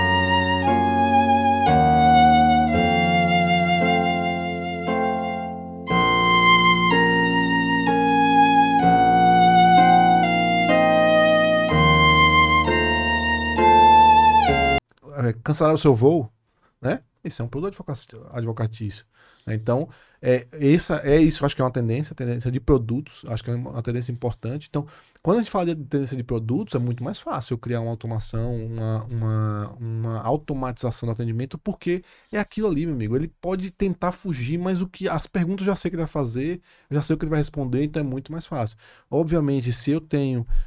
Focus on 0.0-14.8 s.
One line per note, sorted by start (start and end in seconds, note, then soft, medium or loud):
0.00 1.73 F#2 medium
0.00 0.66 F4 soft
0.00 1.73 F5 soft
0.00 0.64 A#5 medium
0.65 1.66 A#3 soft
0.65 1.73 F4 soft
0.65 1.67 C#5 soft
0.65 1.68 G#5 medium
1.66 2.78 D#2 soft
1.66 2.78 A#3 soft
1.66 2.78 D#4 soft
1.66 2.78 C#5 soft
1.66 2.71 F#5 medium
2.72 5.94 F2 soft
2.72 5.33 F5 medium
3.80 4.86 A3 soft
3.80 4.86 C4 soft
3.80 4.86 C5 soft
4.87 5.94 A3 soft
4.87 5.94 C4 soft
4.87 5.95 C5 soft
5.88 8.81 A#1 medium
5.88 6.92 C6 medium
6.90 7.86 C#4 soft
6.90 7.86 A#4 soft
6.90 7.87 A#5 medium
7.86 8.86 C#4 soft
7.86 8.86 A#4 soft
7.86 8.81 G#5 medium
8.82 11.74 A#1 medium
8.82 10.24 F#5 medium
9.77 10.67 C4 soft
9.77 10.68 D#4 soft
9.77 10.68 C5 soft
10.23 10.71 F5 medium
10.68 14.50 C4 soft
10.68 14.50 D#4 soft
10.68 12.66 C5 soft
10.68 11.70 D#5 medium
11.71 14.51 D#2 medium
11.71 12.64 C6 medium
12.66 13.56 A3 soft
12.66 13.56 F4 soft
12.66 13.57 C5 soft
12.66 13.55 A#5 medium
13.57 14.51 A3 soft
13.57 14.78 F4 soft
13.57 14.51 C5 soft
13.57 14.49 A5 medium
14.48 14.78 C#2 medium
14.48 14.78 F5 medium